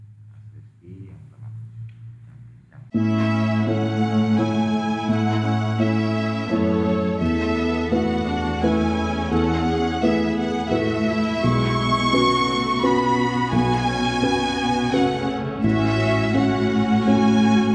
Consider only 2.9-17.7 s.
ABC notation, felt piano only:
X:1
M:3/4
L:1/8
Q:1/4=85
K:A
V:1 name="Felt piano"
A,,2 [A,Ec]2 [A,Ec]2 | A,,2 [A,Ec]2 [A,Ec]2 | E,,2 [A,EB]2 [A,EB]2 | E,,2 [A,EB]2 [A,EB]2 |
B,,,2 [CFB]2 [CFB]2 | B,,,2 [CFB]2 [CFB]2 | A,,,2 [CFc]2 [CFc]2 |]